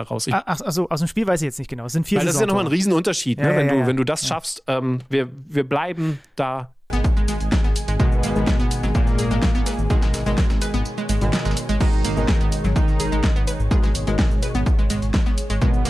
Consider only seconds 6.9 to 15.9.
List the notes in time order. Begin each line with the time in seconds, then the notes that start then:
Already playing: B2 D#3 G#3 G#4 G#5
6.93 G#1 B3, closed hi-hat, shaker
7.04 kick, tambourine, shaker
7.17 G#3, shaker
7.28 G#1 G#3, snare, open hi-hat, tambourine, shaker
7.40 G#1, closed hi-hat, shaker
7.52 G#3, kick, snare, tambourine, shaker
7.64 G#1 B3, snare, shaker
7.76 open hi-hat, tambourine, shaker
7.88 G#1 G#3, open hi-hat, shaker
8.00 B2 D#3 G#3 B3, kick, tambourine, shaker
8.12 shaker
8.23 G#1 A#3, open hi-hat, tambourine, shaker
8.36 G#1 D#3 G#3, shaker
8.47 G#3, kick, snare, tambourine, shaker
8.60 G#1 B3, shaker
8.71 open hi-hat, tambourine, shaker
8.83 G#1 F#3, snare, shaker
8.95 A#2 G#3 A#3, kick, tambourine, shaker
9.07 snare, shaker
9.19 G#1 G#4, open hi-hat, tambourine, shaker
9.31 G#1 G#3, shaker
9.42 G#3, kick, snare, tambourine, shaker
9.55 G#1 B3, shaker
9.66 B4, snare, open hi-hat, tambourine, shaker
9.78 G#1, shaker
9.90 B2 D#3 G#3 G#4, kick, tambourine, shaker
10.02 G#3, snare, tambourine, shaker
10.14 G#1, snare, open hi-hat, tambourine, shaker
10.26 G#1 B2 D#3 G#3, snare, shaker
10.38 G#3, kick, snare, tambourine, shaker
10.50 G#1, snare, tambourine, shaker
10.62 B4, snare, open hi-hat, shaker
10.74 G#1 B3, tambourine, shaker
10.85 C#5, tambourine, shaker
10.98 G#3, shaker
11.09 G#1 G#3, snare, open hi-hat, tambourine, shaker
11.21 G#1 B2 D#3 G#3, closed hi-hat, shaker
11.33 G#3, snare, tambourine, shaker
11.39 snare, tambourine
11.45 G#1 G#3, snare, tambourine, shaker
11.51 snare, tambourine
11.57 open hi-hat, tambourine, shaker
11.69 G#1 G#3, open hi-hat, shaker
11.81 B2 D#3 G#3 D#4, kick, tambourine, crash, shaker
11.93 shaker
12.04 G#1 A#3, open hi-hat, tambourine, shaker
12.17 G#1 B2 D#3 G#3, shaker
12.28 G#3, kick, snare, tambourine, shaker
12.41 G#1 B3, shaker
12.52 open hi-hat, tambourine, shaker
12.64 G#1 F#3, snare, shaker
12.76 D#3 G#3 D#4, kick, tambourine, shaker
12.88 snare, shaker
13.00 G#1 G#4, open hi-hat, tambourine, shaker
13.12 G#1 G#3, shaker
13.23 G#3, kick, snare, tambourine, shaker
13.36 G#1 B3, shaker
13.47 B4, open hi-hat, tambourine, shaker
13.59 G#1, shaker
13.71 B2 D#3 G#3 G#4, kick, tambourine, shaker
13.83 G#3, snare, shaker
13.95 G#1, open hi-hat, tambourine, shaker
14.07 G#1 B2 D#3 G#3, closed hi-hat, shaker
14.19 G#3, kick, snare, open hi-hat, shaker
14.31 G#1, shaker
14.43 B4, open hi-hat, tambourine, shaker
14.55 G#1 B3, closed hi-hat, shaker
14.66 kick, tambourine, shaker
14.79 G#3, shaker
14.90 G#1 G#3, snare, open hi-hat, tambourine, shaker
15.02 G#1, closed hi-hat, shaker
15.14 G#3, kick, snare, tambourine, shaker
15.26 G#1 B3, snare, shaker
15.38 open hi-hat, tambourine, shaker
15.50 G#1 G#3, open hi-hat, shaker
15.62 B2 D#3 G#3 B3, kick, tambourine, shaker
15.74 shaker
15.85 G#1 A#3, open hi-hat, tambourine, shaker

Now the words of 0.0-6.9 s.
heraus? Ich, Ach, also aus dem Spiel weiß ich jetzt nicht genau. Es sind vier weil das ist ja nochmal ein. Riesenunterschied, ne? Ja, wenn, ja, du, ja. wenn du das schaffst. Ähm, wir, wir bleiben da